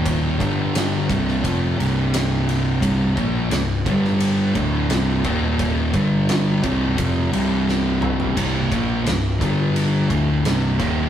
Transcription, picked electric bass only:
\new Staff \with { instrumentName = "Picked electric bass" } { \clef bass \time 4/4 \key c \dorian \tempo 4 = 87 ees,,8 g,,4 c,,8 f,,8 c,,4. | c,,8 bes,,8 c,,8 g,,4 d,,8 c,,8 ees,,8~ | ees,,8 g,,4 c,,8 f,,8 c,,4. | c,,8 bes,,8 c,,8 g,,4 d,,8 c,,8 ees,,8 | }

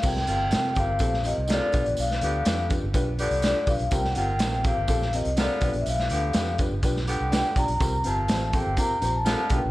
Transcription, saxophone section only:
\new Staff \with { instrumentName = "Saxophone section" } { \time 4/4 \key c \dorian \tempo 4 = 124 r8 <c bes f'>4 <c bes g'>4 r8 <d ces' f'>8. r16 | r8 <d b g'>4 r4 <d b g'>4 r8 | r8 <c bes f'>4 <c bes g'>4 r8 <d ces' f'>8. r16 | r8 <d b g'>4 r4 <d b g'>4 r8 |
r8 <c bes f'>4 <c bes g'>4 r8 <d ces' f'>8. r16 | }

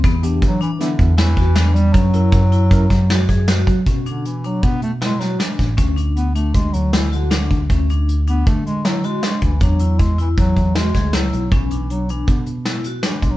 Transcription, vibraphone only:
\new Staff \with { instrumentName = "Vibraphone" } { \time 5/4 \key fis \phrygian \tempo 4 = 157 b8 d'4 d'4 r8 e'8 fis'8 d'4 | cis'8 e'4 e'4 r8 fis'8 gis'8 fis'4 | \key b \dorian cis'8 d'4 d'4 r8 e'8 fis'8 d'4 | cis'8 d'4 d'4 r8 e'8 fis'8 d'4 |
cis'8 d'4 d'4 r8 e'8 fis'8 d'4 | d'8 e'4 e'4 r8 fis'8 gis'8 e'4 | cis'8 d'4 d'4 r8 e'8 fis'8 d'4 | }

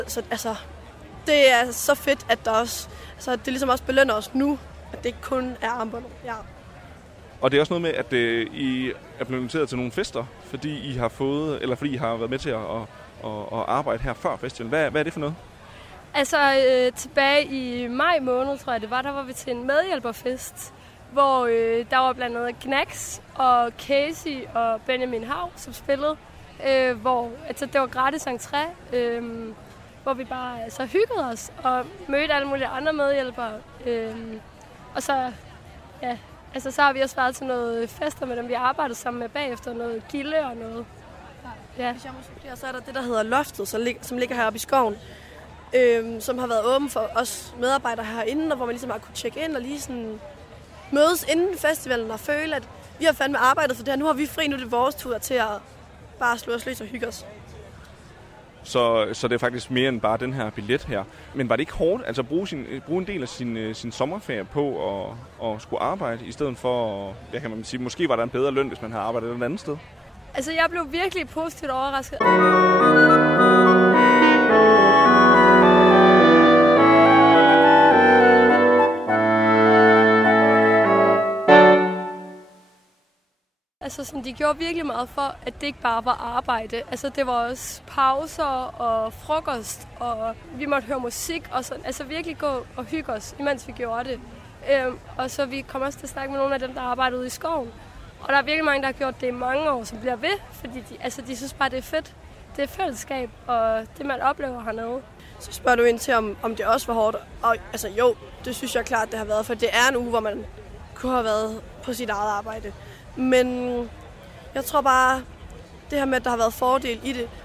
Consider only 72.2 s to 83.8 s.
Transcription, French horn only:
\new Staff \with { instrumentName = "French horn" } { \clef bass \time 4/4 \key d \major \tempo 4 = 104 fis4 dis4 fis4 b4 | a8 g8 fis2 e8 e8~ | e2 b4. r8 | a2. g8 r8 |
fis8 r2. r8 | }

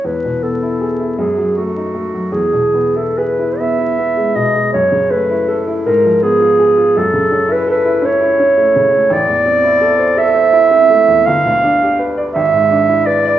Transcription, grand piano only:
\new Staff \with { instrumentName = "Grand piano" } { \time 6/8 \key e \major \tempo 4. = 54 e,16 b,16 b16 e'16 gis'16 e'16 fis,16 fis16 a16 dis'16 a16 fis16 | e,16 b,16 b16 e'16 gis'16 e'16 b16 e'16 b16 gis16 b,16 gis16 | fis,16 cis16 a16 e'16 a'16 e'16 aes,16 f16 ces'16 f'16 aes'16 f'16 | fis,16 cis16 cis'16 e'16 a'16 e'16 cis'16 e'16 cis'16 a16 cis16 a16 |
\key a \minor a,,16 e,16 c'16 e'16 a'16 c''16 a'16 c''16 e'16 c'16 a16 e,16 | g,,16 d,16 d'16 g'16 b'16 d''16 gis,,16 gis,16 d'16 e'16 b'16 d''16 | }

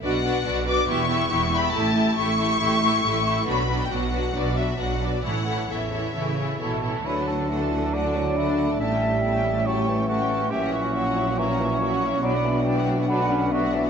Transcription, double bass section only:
\new Staff \with { instrumentName = "Double bass section" } { \clef bass \time 4/4 \key d \major \tempo 4 = 139 b,,4 b,,4 e,,4 e,,4 | a,,4 a,,4 a,,4 a,,4 | b,,4 b,,4 b,,4 b,,4 | a,,4 a,,4 a,,4 a,,4 |
d,1 | a,,1 | ais,,1 | b,,1 | }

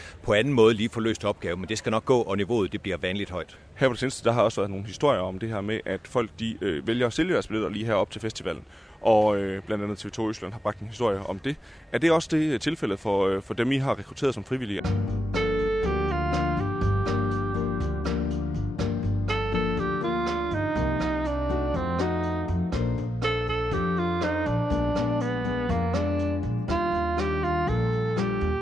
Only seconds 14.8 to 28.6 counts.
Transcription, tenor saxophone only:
\new Staff \with { instrumentName = "Tenor saxophone" } { \time 4/4 \key g \minor \tempo 4 = 122 r4 a'4 g'8 f'4 g'8~ | g'2.~ g'8 r8 | r4 a'8 a'8 g'8 f'4 ees'8~ | ees'4 d'4 c'8 ees'4 r8 |
r4 a'8 a'8 g'8 f'8 ees'8 d'8~ | d'4 ces'4 bes8 d'4 r8 | f'4 g'8 f'8 a'4 g'4 | }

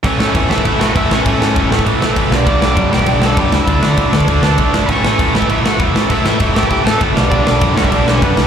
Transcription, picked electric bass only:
\new Staff \with { instrumentName = "Picked electric bass" } { \clef bass \time 4/4 \key a \mixolydian \tempo 4 = 198 a,,8 a,,8 e,8 a,,8 a,,8 a,,8 e,8 a,,8 | a,,8 a,8 e,,8 a,8 a,,8 a,,8 g,,8 b,,8 | b,,8 b,,8 fis,8 b,,8 b,,8 b,,8 fis,8 cis,8 | d,8 d8 a,,8 d8 d,8 d,8 b,,8 g,,8 |
a,,8 a,,8 e,8 a,,8 a,,8 a,,8 e,8 a,,8 | a,,8 a,8 e,,8 a,8 a,,8 a,,8 g,,8 b,,8 | b,,8 b,,8 fis,8 b,,8 b,,8 b,,8 fis,8 b,,8 | }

